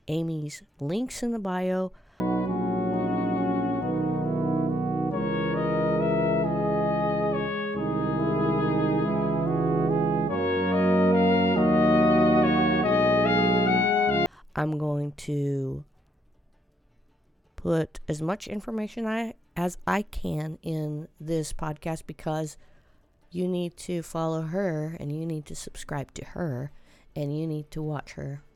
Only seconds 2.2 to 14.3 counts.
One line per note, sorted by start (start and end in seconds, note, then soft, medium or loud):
2.20 2.42 B1 soft
2.20 3.77 F#3 soft
2.20 2.42 D#4 soft
2.20 2.43 F#4 soft
2.20 2.47 B4 soft
2.46 3.79 A#1 soft
2.46 3.78 C#4 soft
2.46 2.94 C#4 soft
2.46 4.66 F#4 medium
2.93 3.39 D#4 soft
3.37 3.83 C#4 soft
3.81 5.10 B1 soft
3.81 5.11 D#3 soft
3.81 5.13 B3 soft
3.81 4.27 D#4 soft
4.25 4.71 E4 soft
4.69 5.11 F#4 soft
5.12 7.44 C#2 soft
5.12 7.45 E3 soft
5.12 10.26 G#3 soft
5.12 6.45 A#4 soft
5.12 5.56 C#5 medium
5.55 6.02 D#5 medium
6.00 6.44 E5 medium
6.44 7.48 G#4 soft
6.44 7.35 D#5 medium
7.33 7.76 C#5 medium
7.75 9.07 C2 soft
7.75 9.06 D#3 soft
7.75 8.21 D#4 soft
7.75 9.85 G#4 medium
8.19 8.63 E4 medium
8.62 9.06 D#4 soft
9.04 10.30 C#2 medium
9.04 10.29 E3 medium
9.04 9.48 E4 soft
9.47 9.91 F#4 medium
9.89 10.30 G#4 medium
10.29 11.58 F#2 medium
10.29 13.79 F#3 medium
10.29 12.84 A#3 medium
10.29 11.58 A#4 medium
10.29 10.74 C#5 medium
10.72 11.12 D#5 medium
11.13 11.55 F5 medium
11.56 12.84 D#2 medium
11.56 12.85 F#4 medium
11.56 12.45 D#5 medium
12.43 12.83 C#5 medium
12.83 13.81 B1 medium
12.83 14.26 G#3 medium
12.83 13.82 G#4 medium
12.83 13.27 D#5 medium
13.26 13.68 F5 medium
13.67 14.11 F#5 medium
14.08 14.26 C#2 medium
14.08 14.26 F3 medium
14.08 14.26 F4 medium
14.08 14.26 F5 medium